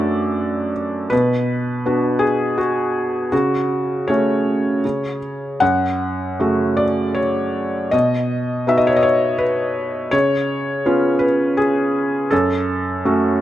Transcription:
felt piano
Already playing: F#2 A3 D4 F#4 A4 D5
1.10 B2 B4
1.86 B3 D4 F#4
2.19 G#4
2.58 F#4
3.32 C#3 F#4
4.08 A3 C#4 F#4 C#5
4.85 C#3
5.60 F#2 F#5
6.40 C#3 A3 F#4
6.77 D5
7.15 C#5
7.91 B2 D#5
8.67 B3 D#4 F#4 E5
8.78 D#5
8.87 C#5
8.96 D#5
9.03 C#5
9.38 B4
10.11 C#3 C#5
10.86 B3 C#4 F4
11.19 B4
11.57 G#4
12.31 F#2 A4
13.05 A3 C#4 F#4

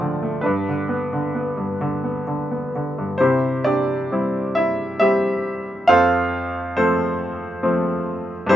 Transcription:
grand piano
Already playing: D2 A2 F3 A3 F4 C5 D5
0.00 D3
0.22 A3
0.41 D4 B4
0.46 G2
0.69 D3
0.89 B3
1.13 D3
1.35 B3
1.57 G2
1.81 D3
2.04 B3
2.27 D3
2.51 B3
2.75 D3
2.98 G2
3.18 C3 C4 E4 G4 C5
3.64 D4 G4 D5
4.12 G3 C4 E4
4.55 E4 E5
5.00 G3 C4 E4 G4 E5
5.88 F2 F4 A4 C5 F5
6.76 F3 A3 C4 A4 C5
7.63 F3 A3 C4
8.47 G2 C4 E4 G4 C5

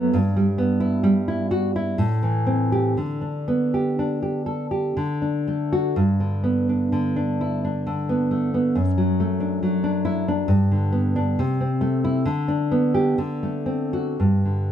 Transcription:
nylon-string guitar
Already playing: F#2 F#3 A3 B3
0.13 G2
0.36 G3
0.58 B3
0.80 E4
1.03 G3
1.28 E4
1.51 F#4
1.76 E4
1.98 A2
2.23 E3
2.46 C4
2.72 G4
2.97 D3
3.21 D4
3.48 B3
3.74 G4
3.99 D4
4.22 G4
4.46 A4
4.71 G4
4.97 D3
5.22 D4
5.48 A3
5.72 F#4
5.96 G2
6.20 D3
6.44 B3
6.69 D4
6.92 D3
7.16 D4
7.41 E4
7.65 D4
7.87 D3
8.09 B3
8.31 A3
8.54 B3
8.75 F#2
8.98 F#3
9.20 A3
9.40 D4
9.63 F#3
9.84 D4
10.05 E4
10.28 D4
10.48 G2
10.72 D3
10.92 B3
11.16 D4
11.39 C3
11.61 C4
11.81 A3
12.04 E4
12.25 D3
12.48 D4
12.71 B3
12.94 G4
13.18 D3
13.43 A3
13.66 C4
13.93 F#4
14.20 G2
14.45 D3

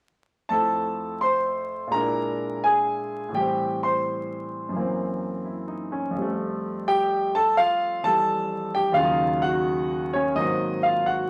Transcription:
grand piano
0.49 F2 F3 A3 E4 A4 A5
1.21 C5 C6
1.87 A#2 G#3
1.92 D4 A#4 A#5
1.98 E4
2.64 G#4 G#5
3.29 A2 E3
3.35 G3 G4 G5
3.40 C4
3.83 C5 C6
4.69 F#2 E3
4.76 A#3 C4
5.45 E4
5.68 D#4
5.92 C#4
6.11 F2
6.15 F3 G3
6.22 A3
6.88 G4 G5
7.35 A4 A5
7.57 F4 F5
8.03 E3 G3 A4 A5
8.75 G4 G5
8.92 D#2 F4 F5
8.96 C#3 F#3
9.04 D#4
9.42 F#4 F#5
10.13 C#4 C#5
10.35 G#2 D#3 F#3 A#3 C4 D#4 D#5
10.83 F4 F5
11.06 F#4 F#5

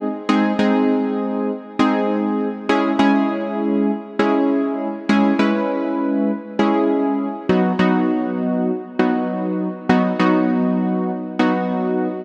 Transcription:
analog polysynth
0.29 G#3 C4 D#4 G#4
0.59 G#3 C4 D#4 G#4
1.79 G#3 C4 D#4 G#4
2.69 G#3 C#4 E4 G#4
2.99 G#3 C#4 E4 G#4
4.19 G#3 C#4 E4 G#4
5.09 G#3 C#4 E4 G#4
5.39 G#3 C#4 E4 B4
6.59 G#3 C#4 E4 G#4
7.49 F#3 B3 D#4 F#4
7.79 F#3 B3 D#4 F#4
8.99 F#3 B3 D#4 F#4
9.89 F#3 B3 D#4 F#4
10.19 F#3 B3 D#4 F#4
11.39 F#3 B3 D#4 F#4

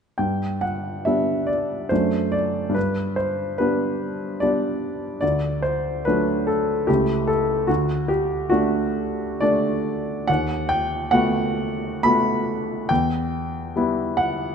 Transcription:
grand piano
0.18 G2 G5
0.61 F#5
1.05 G3 B3 D4 E5
1.47 D5
1.89 F#2 A3 D4 C5
2.32 D5
2.69 G2
2.74 B4
3.16 C5
3.58 G3 B3 D4 B4
4.40 G3 B3 D4 D5
5.21 D2 D5
5.62 C5
6.05 F#3 A3 D4 B4
6.47 A4
6.87 C#2 A3 E4 G4
7.28 A4
7.67 D2 F#4
8.08 G4
8.50 A3 D4 F#4
9.41 A3 D4 D5
10.27 D#2 F#5
10.69 G5
11.11 A3 B3 F#4 F#5
12.03 A3 B3 F#4 B5
12.89 E2 G5
13.76 G3 B3 E4
14.17 F#5

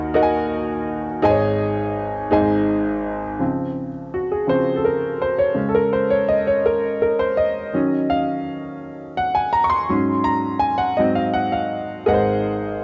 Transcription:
grand piano
Already playing: D#2 D#3 D#4 F#4 A#4 D#5 F#5
0.14 D#4 F#4 A#4 D#5 F#5
0.23 G#5
1.22 G#1 G#2 D#4 G#4 C5 D#5 G#5
1.30 C#5
2.31 G#1 G#2 D#4 G#4 C5 D#5 G#5
3.39 C#3 F3 C4
4.14 F#4
4.31 G#4
4.47 C#3 F3 C4 C5
4.76 A4
4.85 A#4
5.22 C5
5.39 C#5
5.54 C#3 G#3 C#4
5.69 A4
5.75 A#4
5.93 C5
6.10 C#5
6.29 D#5
6.47 C#5
6.66 A#4
7.02 A#4
7.19 C5
7.37 D#5
7.73 D#3 F#3 C#4
8.10 F5
9.17 F#5
9.35 G#5
9.53 A#5
9.64 C#6
9.70 C6
9.89 G#2 F#3 C#4
10.24 A#5
10.59 G#5
10.78 F#5
10.97 G#2 F#3 C4 D#5
11.15 F5
11.33 F#5
11.52 F5
12.06 G#1 G#2 G#4 A#4 B4 D#5 F#5
12.14 C5

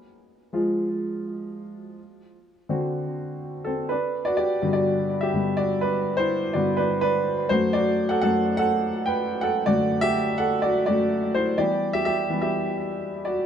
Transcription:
upright piano
0.53 F3 G#3 F4
2.69 D3 C4 F#4
3.65 C4 A4
3.89 D4 B4
4.25 F#4 D5
4.37 G4 D5
4.62 G2 B2 D3
4.73 F#4 D5
5.21 G4 E5
5.34 G2 D3 B3
5.57 F#4 D5
5.81 D4 B4
6.17 E4 C5
6.53 G2 D3 B3 F#4 D5
6.77 D4 B4
7.01 D4 B4
7.49 F#2 F#3 A3 F#4 C5
7.73 F#4 D5
8.09 A4 F#5
8.21 F#2 F#3 A3 A4 F#5
8.57 A4 F#5
9.06 B4 G5
9.41 A4 F#5
9.66 F#2 D3 A3 F#4 D5
10.01 G4 E5
10.38 A4 F#5
10.62 F#4 D5
10.86 F#2 F#3 A3 F#4 D5
11.35 E4 C5
11.58 E3 G3 B3 G4 D5
11.93 G4 E5
12.05 G4 E5
12.29 E3 G3 B3
12.42 G4 E5
13.25 F#4 D5

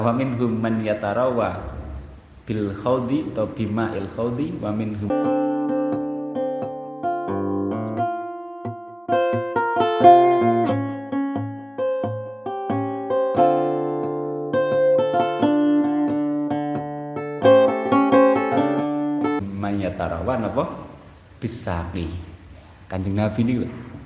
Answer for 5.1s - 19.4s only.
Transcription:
steel-string acoustic guitar
Already playing: D3 C4 D4
5.24 D2 C4
5.69 C4
5.92 D2
6.35 C4
6.62 D2
7.03 F4
7.28 G2
7.71 A2
7.97 A#2 F4
8.65 A#2
9.08 F4 C5
9.33 A#2
9.56 A#4
9.76 F4
9.80 A4
10.00 C3 F4
10.41 A#2
10.69 A2 C#4
11.12 C#4
11.36 A2
11.78 C5
12.04 A2
12.46 G4
12.70 A2 C#4
13.10 C5
13.35 D2 D3 C4 F4 A4
14.03 D2
14.53 C5
14.72 D2
14.98 A4
15.13 F4
15.20 A4
15.40 D2 D4
15.84 D3
16.08 D2 D3
16.50 D3
16.75 D2
17.16 A4
17.42 A2 A3 C#4 G4 C5
17.68 A4
17.85 G4
17.92 C#4
18.12 C#4 C5
18.36 A4
18.51 C#3
18.57 D4
18.78 D2 D3
19.21 D3 A4

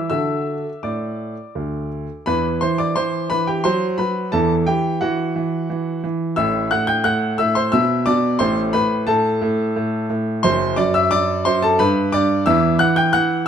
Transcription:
grand piano
Already playing: E3
0.10 D3 F#4 A4 E5 E6
0.83 A2 D5 D6
1.55 D2
2.26 E2 E3 B4 B5
2.61 E3 C5 C6
2.78 D5 D6
2.96 E3 C5 C6
3.30 E3 B4 B5
3.47 G4 G5
3.64 F#3 C5 C6
3.98 F#3 B4 B5
4.32 E2 E3 A4 A5
4.66 E3 G4 G5
5.01 E3 F#4 F#5
5.36 E3
5.70 E3
6.04 E3
6.36 A1 A2 E5 E6
6.71 A2 F#5 F#6
6.87 G5 G6
7.04 A2 F#5 F#6
7.38 A2 E5 E6
7.55 C5 C6
7.72 B2 E5 E6
8.06 B2 D5 D6
8.39 A1 A2 C5 C6
8.73 A2 B4 B5
9.07 A2 A4 A5
9.42 A2
9.76 A2
10.10 A2
10.43 F#1 F#2 C5 C6
10.76 F#2 D5 D6
10.94 E5 E6
11.11 F#2 D5 D6
11.45 F#2 C5 C6
11.62 A4 A5
11.79 G2 B4 B5
12.12 G2 D5 D6
12.46 E2 E3 E5 E6
12.79 E3 F#5 F#6
12.96 G5 G6
13.13 E3 F#5 F#6

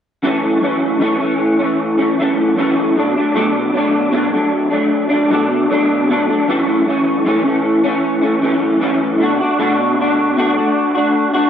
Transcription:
clean electric guitar
0.22 F#2 E3 A3 C#4
0.60 F#2 E3 A3 C#4
0.99 F#2 E3 A3 C#4
1.19 E3 A3 C#4
1.59 E3 A3 C#4
1.98 E3 A3 C#4
2.18 F#2 E3 A3 C#4
2.57 F#2 E3 A3 C#4
2.95 B2 F#3 A3 D4
3.16 F#3 A3 D4
3.34 B2 F#3 A3 D4
3.73 B2 F#3 A3 D4
4.11 B2 F#3 A3 D4
4.32 F#3 A3 D4
4.70 F#3 A3 D4
5.09 F#3 A3 D4
5.29 B2 F#3 A3 D4
5.69 B2 F#3 A3 D4
6.08 B2 F#3 A3 D4
6.27 A3 D4
6.32 F#3
6.48 F#2 E3 A3 C#4
6.86 F#2 E3 A3 C#4
7.25 F#2 E3 A3 C#4
7.45 E3 A3 C#4
7.84 A3 C#4
7.88 E3
8.21 E3 A3 C#4
8.42 F#2 E3 A3 C#4
8.80 F#2 E3 A3 C#4
9.19 B2 A3 D4 F#4
9.40 A3 D4 F#4
9.59 B2 A3 D4 F#4
9.98 B2 A3 D4 F#4
10.36 B2 A3 D4 F#4
10.56 A3 D4 F#4
10.94 A3 D4 F#4
11.33 A3 D4 F#4

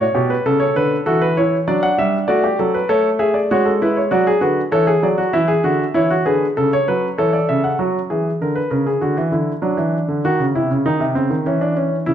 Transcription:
grand piano
0.00 C#5
0.15 B2 G4
0.30 B4
0.46 C#3 A4
0.60 C#5
0.76 D3 B4
1.06 E3 F#4 A4
1.22 B4
1.37 E4 C#5
1.68 F#3 D4 D5
1.83 F#5
1.98 G3 E5
2.28 A3 F#4 D5
2.44 G4
2.59 F#3 A4
2.74 B4
2.89 A3 A4 C#5
3.19 G#4 E5
3.34 D5
3.51 G#3 F#4 C#5
3.65 A4
3.82 E4 B4
3.96 C#5
4.11 F#3 F#4 D5
4.27 G#4
4.41 D3 F#4 B4
4.72 E3 A4 C#5
4.87 G#4
5.03 F#3 D5
5.18 F#4
5.33 E3 E4 E5
5.48 G#4
5.64 D3 F#4
5.94 E3 E4 C#5
6.10 F#4
6.25 D3 G#4 B4
6.57 C#3 A4
6.73 C#5
6.88 F#3 B4
7.18 E3 A4 C#5
7.33 D5
7.49 C#3 E5
7.64 F#5
7.79 F#3 F#4
8.10 E3 G#4
8.41 D3 A#4
8.55 B4
8.70 C#3 A#4
8.87 G#4
9.01 D3 F#4
9.17 E3
9.32 D3 E4
9.62 F#3 D4
9.77 E3
10.08 D3
10.25 D#3 F#4
10.39 C#3
10.55 C3 E4
10.71 C#3
10.86 D#3 D#4
11.00 C3
11.15 C#3 C4
11.30 D#3
11.46 E3 C#4
11.61 D4
11.77 C#4
12.06 C#3 E4

